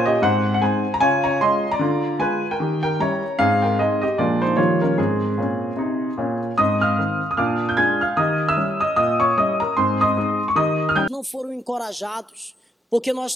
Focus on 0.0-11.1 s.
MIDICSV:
0, 0, Header, 1, 2, 480
1, 0, Start_track
1, 0, Key_signature, -4, "major"
1, 0, Tempo, 398142
1, 246, Time_signature, 4, 2, 24, 8
1, 13356, End_track
2, 0, Start_track
2, 0, Title_t, "Upright piano"
2, 0, Program_c, 0, 0
2, 0, Note_on_c, 0, 46, 73
2, 0, Note_on_c, 0, 61, 72
2, 67, Note_on_c, 0, 75, 83
2, 81, Note_on_c, 0, 67, 63
2, 164, Note_off_c, 0, 46, 0
2, 177, Note_off_c, 0, 61, 0
2, 251, Note_off_c, 0, 67, 0
2, 257, Note_off_c, 0, 75, 0
2, 263, Note_on_c, 0, 44, 70
2, 275, Note_on_c, 0, 78, 92
2, 281, Note_on_c, 0, 72, 67
2, 298, Note_on_c, 0, 60, 47
2, 458, Control_c, 0, 64, 127
2, 548, Note_off_c, 0, 60, 0
2, 618, Note_off_c, 0, 72, 0
2, 636, Note_off_c, 0, 78, 0
2, 654, Note_on_c, 0, 78, 77
2, 664, Note_off_c, 0, 44, 0
2, 738, Control_c, 0, 64, 0
2, 740, Note_off_c, 0, 78, 0
2, 743, Note_on_c, 0, 80, 71
2, 745, Note_on_c, 0, 56, 34
2, 749, Note_on_c, 0, 60, 43
2, 762, Note_on_c, 0, 63, 46
2, 764, Note_on_c, 0, 72, 54
2, 1004, Note_off_c, 0, 56, 0
2, 1007, Note_off_c, 0, 60, 0
2, 1016, Note_off_c, 0, 63, 0
2, 1099, Note_off_c, 0, 72, 0
2, 1114, Note_off_c, 0, 80, 0
2, 1132, Note_on_c, 0, 82, 93
2, 1208, Note_on_c, 0, 49, 72
2, 1211, Note_on_c, 0, 80, 96
2, 1219, Note_off_c, 0, 82, 0
2, 1231, Note_on_c, 0, 73, 68
2, 1232, Note_on_c, 0, 65, 42
2, 1439, Control_c, 0, 64, 127
2, 1479, Note_off_c, 0, 73, 0
2, 1488, Note_off_c, 0, 80, 0
2, 1489, Note_off_c, 0, 65, 0
2, 1491, Note_on_c, 0, 82, 87
2, 1507, Note_on_c, 0, 73, 72
2, 1616, Note_off_c, 0, 49, 0
2, 1684, Note_off_c, 0, 73, 0
2, 1689, Note_off_c, 0, 82, 0
2, 1701, Note_on_c, 0, 61, 41
2, 1701, Note_on_c, 0, 84, 89
2, 1703, Control_c, 0, 64, 0
2, 1705, Note_on_c, 0, 56, 42
2, 1713, Note_on_c, 0, 65, 46
2, 1717, Note_on_c, 0, 75, 64
2, 1961, Note_off_c, 0, 61, 0
2, 1964, Note_off_c, 0, 56, 0
2, 1969, Note_off_c, 0, 65, 0
2, 2056, Note_off_c, 0, 75, 0
2, 2067, Note_on_c, 0, 82, 87
2, 2073, Note_off_c, 0, 84, 0
2, 2085, Note_on_c, 0, 74, 67
2, 2161, Note_on_c, 0, 50, 72
2, 2186, Note_on_c, 0, 65, 48
2, 2405, Control_c, 0, 64, 127
2, 2444, Note_off_c, 0, 65, 0
2, 2571, Note_off_c, 0, 50, 0
2, 2616, Note_off_c, 0, 74, 0
2, 2640, Note_on_c, 0, 56, 40
2, 2646, Note_on_c, 0, 59, 35
2, 2647, Note_off_c, 0, 82, 0
2, 2647, Note_on_c, 0, 80, 80
2, 2654, Note_on_c, 0, 65, 43
2, 2659, Control_c, 0, 64, 0
2, 2664, Note_on_c, 0, 71, 65
2, 2905, Note_off_c, 0, 56, 0
2, 2910, Note_off_c, 0, 59, 0
2, 2916, Note_off_c, 0, 65, 0
2, 3009, Note_off_c, 0, 71, 0
2, 3026, Note_off_c, 0, 80, 0
2, 3027, Note_on_c, 0, 79, 77
2, 3032, Note_on_c, 0, 70, 55
2, 3134, Note_on_c, 0, 51, 60
2, 3151, Note_on_c, 0, 67, 43
2, 3350, Control_c, 0, 64, 127
2, 3382, Note_off_c, 0, 70, 0
2, 3390, Note_off_c, 0, 79, 0
2, 3408, Note_off_c, 0, 67, 0
2, 3408, Note_on_c, 0, 79, 86
2, 3424, Note_on_c, 0, 70, 67
2, 3539, Note_off_c, 0, 51, 0
2, 3602, Note_off_c, 0, 70, 0
2, 3608, Note_off_c, 0, 79, 0
2, 3610, Note_on_c, 0, 55, 40
2, 3616, Control_c, 0, 64, 0
2, 3622, Note_on_c, 0, 82, 85
2, 3627, Note_on_c, 0, 64, 45
2, 3629, Note_on_c, 0, 73, 64
2, 3630, Note_on_c, 0, 61, 41
2, 3873, Note_off_c, 0, 55, 0
2, 3886, Note_off_c, 0, 64, 0
2, 3888, Note_off_c, 0, 61, 0
2, 4065, Note_off_c, 0, 73, 0
2, 4082, Note_on_c, 0, 77, 102
2, 4086, Note_on_c, 0, 44, 68
2, 4094, Note_off_c, 0, 82, 0
2, 4096, Note_on_c, 0, 68, 66
2, 4110, Note_on_c, 0, 60, 47
2, 4331, Control_c, 0, 64, 127
2, 4351, Note_off_c, 0, 68, 0
2, 4363, Note_off_c, 0, 77, 0
2, 4364, Note_on_c, 0, 79, 58
2, 4368, Note_off_c, 0, 60, 0
2, 4385, Note_on_c, 0, 70, 52
2, 4494, Note_off_c, 0, 44, 0
2, 4563, Note_off_c, 0, 70, 0
2, 4565, Note_off_c, 0, 79, 0
2, 4569, Note_on_c, 0, 56, 37
2, 4571, Note_on_c, 0, 75, 69
2, 4575, Control_c, 0, 64, 0
2, 4588, Note_on_c, 0, 60, 37
2, 4588, Note_on_c, 0, 63, 42
2, 4591, Note_on_c, 0, 68, 49
2, 4822, Note_off_c, 0, 75, 0
2, 4832, Note_off_c, 0, 56, 0
2, 4839, Note_off_c, 0, 68, 0
2, 4840, Note_on_c, 0, 75, 69
2, 4846, Note_off_c, 0, 60, 0
2, 4846, Note_off_c, 0, 63, 0
2, 4857, Note_on_c, 0, 67, 60
2, 5039, Note_off_c, 0, 67, 0
2, 5040, Note_on_c, 0, 46, 57
2, 5043, Note_on_c, 0, 74, 72
2, 5044, Note_off_c, 0, 75, 0
2, 5044, Note_on_c, 0, 53, 31
2, 5053, Note_on_c, 0, 56, 34
2, 5053, Note_on_c, 0, 58, 34
2, 5055, Note_on_c, 0, 65, 55
2, 5064, Note_on_c, 0, 62, 37
2, 5292, Control_c, 0, 64, 127
2, 5308, Note_off_c, 0, 53, 0
2, 5310, Note_off_c, 0, 65, 0
2, 5315, Note_off_c, 0, 56, 0
2, 5315, Note_off_c, 0, 58, 0
2, 5323, Note_off_c, 0, 62, 0
2, 5323, Note_off_c, 0, 74, 0
2, 5324, Note_on_c, 0, 72, 72
2, 5341, Note_on_c, 0, 63, 53
2, 5450, Note_off_c, 0, 46, 0
2, 5504, Note_on_c, 0, 73, 72
2, 5506, Note_on_c, 0, 53, 36
2, 5512, Note_on_c, 0, 51, 54
2, 5513, Note_on_c, 0, 55, 34
2, 5518, Note_on_c, 0, 58, 35
2, 5520, Note_off_c, 0, 63, 0
2, 5522, Note_on_c, 0, 65, 56
2, 5524, Note_on_c, 0, 67, 40
2, 5525, Note_off_c, 0, 72, 0
2, 5534, Control_c, 0, 64, 0
2, 5765, Control_c, 0, 64, 127
2, 5776, Note_off_c, 0, 53, 0
2, 5780, Note_off_c, 0, 55, 0
2, 5783, Note_off_c, 0, 65, 0
2, 5784, Note_off_c, 0, 58, 0
2, 5788, Note_off_c, 0, 67, 0
2, 5794, Note_off_c, 0, 73, 0
2, 5805, Note_on_c, 0, 70, 62
2, 5818, Note_on_c, 0, 61, 51
2, 5926, Note_off_c, 0, 51, 0
2, 5997, Note_on_c, 0, 44, 44
2, 5998, Note_off_c, 0, 61, 0
2, 5999, Note_on_c, 0, 68, 57
2, 6006, Note_off_c, 0, 70, 0
2, 6008, Note_on_c, 0, 60, 48
2, 6018, Control_c, 0, 64, 0
2, 6243, Control_c, 0, 64, 127
2, 6384, Note_off_c, 0, 44, 0
2, 6480, Note_on_c, 0, 46, 46
2, 6496, Control_c, 0, 64, 0
2, 6512, Note_on_c, 0, 61, 47
2, 6866, Note_off_c, 0, 46, 0
2, 6885, Note_off_c, 0, 61, 0
2, 6953, Note_on_c, 0, 48, 51
2, 6974, Note_on_c, 0, 63, 49
2, 7342, Note_off_c, 0, 48, 0
2, 7355, Note_off_c, 0, 63, 0
2, 7445, Note_on_c, 0, 46, 57
2, 7462, Note_on_c, 0, 61, 47
2, 7677, Note_off_c, 0, 60, 0
2, 7721, Note_off_c, 0, 68, 0
2, 7829, Note_off_c, 0, 46, 0
2, 7840, Note_off_c, 0, 61, 0
2, 7928, Note_on_c, 0, 87, 84
2, 7937, Note_on_c, 0, 44, 58
2, 7945, Note_on_c, 0, 75, 66
2, 7956, Note_on_c, 0, 60, 44
2, 8161, Control_c, 0, 64, 127
2, 8195, Note_off_c, 0, 75, 0
2, 8206, Note_off_c, 0, 87, 0
2, 8212, Note_off_c, 0, 60, 0
2, 8216, Note_on_c, 0, 89, 76
2, 8233, Note_on_c, 0, 77, 46
2, 8340, Note_off_c, 0, 44, 0
2, 8419, Note_on_c, 0, 51, 37
2, 8420, Control_c, 0, 64, 0
2, 8424, Note_on_c, 0, 60, 38
2, 8680, Note_off_c, 0, 51, 0
2, 8683, Note_off_c, 0, 60, 0
2, 8760, Note_off_c, 0, 77, 0
2, 8791, Note_off_c, 0, 89, 0
2, 8810, Note_on_c, 0, 87, 59
2, 8888, Note_on_c, 0, 89, 62
2, 8892, Note_on_c, 0, 46, 65
2, 8898, Note_off_c, 0, 87, 0
2, 8901, Note_on_c, 0, 86, 52
2, 8902, Note_on_c, 0, 77, 48
2, 8915, Note_on_c, 0, 62, 45
2, 9093, Control_c, 0, 64, 127
2, 9171, Note_off_c, 0, 62, 0
2, 9247, Note_off_c, 0, 77, 0
2, 9247, Note_off_c, 0, 86, 0
2, 9266, Note_off_c, 0, 89, 0
2, 9267, Note_on_c, 0, 91, 58
2, 9297, Note_off_c, 0, 46, 0
2, 9367, Note_off_c, 0, 91, 0
2, 9367, Note_on_c, 0, 56, 36
2, 9367, Note_on_c, 0, 92, 80
2, 9371, Note_on_c, 0, 62, 38
2, 9371, Note_on_c, 0, 65, 37
2, 9384, Control_c, 0, 64, 0
2, 9385, Note_on_c, 0, 80, 56
2, 9631, Note_off_c, 0, 56, 0
2, 9633, Note_off_c, 0, 62, 0
2, 9634, Note_off_c, 0, 65, 0
2, 9635, Note_off_c, 0, 80, 0
2, 9645, Note_off_c, 0, 92, 0
2, 9660, Note_on_c, 0, 89, 66
2, 9676, Note_on_c, 0, 77, 55
2, 9848, Note_off_c, 0, 77, 0
2, 9849, Note_on_c, 0, 87, 74
2, 9850, Note_on_c, 0, 51, 58
2, 9853, Note_off_c, 0, 89, 0
2, 9859, Note_on_c, 0, 82, 56
2, 9867, Note_on_c, 0, 75, 50
2, 9874, Note_on_c, 0, 67, 37
2, 10058, Control_c, 0, 64, 127
2, 10130, Note_off_c, 0, 67, 0
2, 10206, Note_off_c, 0, 82, 0
2, 10210, Note_off_c, 0, 75, 0
2, 10227, Note_off_c, 0, 87, 0
2, 10230, Note_on_c, 0, 88, 78
2, 10238, Note_on_c, 0, 76, 56
2, 10256, Note_off_c, 0, 51, 0
2, 10330, Note_on_c, 0, 55, 31
2, 10336, Control_c, 0, 64, 0
2, 10337, Note_on_c, 0, 61, 32
2, 10341, Note_on_c, 0, 64, 36
2, 10585, Note_off_c, 0, 76, 0
2, 10593, Note_off_c, 0, 55, 0
2, 10598, Note_off_c, 0, 61, 0
2, 10601, Note_off_c, 0, 64, 0
2, 10607, Note_off_c, 0, 88, 0
2, 10615, Note_on_c, 0, 87, 73
2, 10626, Note_on_c, 0, 75, 57
2, 10790, Note_off_c, 0, 87, 0
2, 10797, Note_off_c, 0, 75, 0
2, 10808, Note_on_c, 0, 87, 87
2, 10809, Note_on_c, 0, 46, 53
2, 10815, Note_on_c, 0, 75, 61
2, 11070, Note_off_c, 0, 75, 0
2, 11086, Note_off_c, 0, 87, 0
2, 11088, Note_on_c, 0, 85, 76
2, 11097, Note_on_c, 0, 73, 57
2, 11216, Note_off_c, 0, 46, 0
2, 11279, Note_off_c, 0, 73, 0
2, 11288, Note_off_c, 0, 85, 0
2, 11301, Note_on_c, 0, 55, 40
2, 11306, Note_on_c, 0, 87, 70
2, 11308, Note_on_c, 0, 61, 42
2, 11311, Note_on_c, 0, 64, 39
2, 11316, Note_on_c, 0, 75, 58
2, 11561, Note_off_c, 0, 55, 0
2, 11562, Note_off_c, 0, 75, 0
2, 11566, Note_off_c, 0, 61, 0
2, 11568, Note_off_c, 0, 64, 0
2, 11574, Note_on_c, 0, 82, 78
2, 11575, Note_off_c, 0, 87, 0
2, 11594, Note_on_c, 0, 70, 57
2, 11768, Note_off_c, 0, 70, 0
2, 11771, Note_off_c, 0, 82, 0
2, 11774, Note_on_c, 0, 84, 78
2, 11783, Note_on_c, 0, 44, 55
2, 11793, Note_on_c, 0, 72, 56
2, 11800, Note_on_c, 0, 60, 45
2, 11997, Control_c, 0, 64, 127
2, 12040, Note_off_c, 0, 72, 0
2, 12049, Note_off_c, 0, 84, 0
2, 12055, Note_off_c, 0, 60, 0
2, 12068, Note_on_c, 0, 87, 75
2, 12072, Note_on_c, 0, 75, 55
2, 12078, Note_on_c, 0, 84, 57
2, 12184, Note_off_c, 0, 44, 0
2, 12262, Note_on_c, 0, 56, 35
2, 12265, Control_c, 0, 64, 0
2, 12266, Note_on_c, 0, 60, 38
2, 12279, Note_on_c, 0, 63, 36
2, 12522, Note_off_c, 0, 56, 0
2, 12525, Note_off_c, 0, 60, 0
2, 12535, Note_off_c, 0, 63, 0
2, 12600, Note_off_c, 0, 75, 0
2, 12603, Note_off_c, 0, 84, 0
2, 12636, Note_on_c, 0, 85, 70
2, 12638, Note_off_c, 0, 87, 0
2, 12725, Note_on_c, 0, 51, 64
2, 12732, Note_off_c, 0, 85, 0
2, 12735, Note_on_c, 0, 87, 85
2, 12744, Note_on_c, 0, 82, 53
2, 12748, Note_on_c, 0, 75, 61
2, 12749, Note_on_c, 0, 67, 39
2, 12938, Control_c, 0, 64, 127
2, 13007, Note_off_c, 0, 67, 0
2, 13089, Note_off_c, 0, 82, 0
2, 13091, Note_off_c, 0, 75, 0
2, 13111, Note_off_c, 0, 87, 0
2, 13126, Note_on_c, 0, 89, 76
2, 13134, Note_off_c, 0, 51, 0
2, 13208, Note_on_c, 0, 55, 37
2, 13209, Note_on_c, 0, 91, 82
2, 13216, Note_on_c, 0, 61, 36
2, 13217, Note_off_c, 0, 89, 0
2, 13220, Control_c, 0, 64, 0
2, 13224, Note_on_c, 0, 63, 39
2, 13224, Note_on_c, 0, 79, 64
2, 13356, Note_off_c, 0, 55, 0
2, 13356, Note_off_c, 0, 61, 0
2, 13356, Note_off_c, 0, 63, 0
2, 13356, Note_off_c, 0, 79, 0
2, 13356, Note_off_c, 0, 91, 0
2, 13356, End_track
0, 0, End_of_file